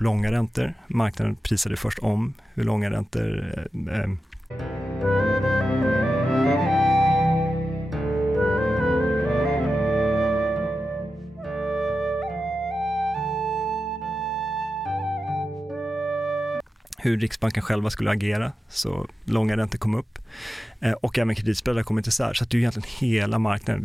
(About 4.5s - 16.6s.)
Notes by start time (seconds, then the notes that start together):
Already playing: E1 E2 B2 E3 G3
4.59 C2 G2 E3
5.00 G2 B4
5.20 A2 C5
5.41 G2 C3 C5
5.61 C3 E5
5.82 G2 A2 C5
6.03 B2 D5
6.24 C3 E5
6.44 D3 F5
6.57 F3 A5
6.66 E3 G5
7.07 E3
7.92 D1 D2 A2 F3
8.34 G2 A2 B4
8.57 A2 C5
8.77 F2 D3 B4
9.00 A2 C5
9.20 A2 B2
9.25 D5
9.42 D3 F5
9.56 C3 E5
9.64 A2 D3 D5
10.56 F3
11.37 E5
11.43 D2 D5
11.87 A2
12.22 G5
12.28 F3 F5
12.71 G5
13.14 D3 A5
13.58 A3
14.00 F3 A5
14.85 G2 G5
14.99 G5 A5
15.18 F5
15.23 G5
15.27 D3
15.68 D4 D5
16.54 B3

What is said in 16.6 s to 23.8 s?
hur Riksbanken själva skulle agera, så långa räntor kom upp. Eh, och även kreditspreadar kom inte isär. Så att det är egentligen hela marknaden,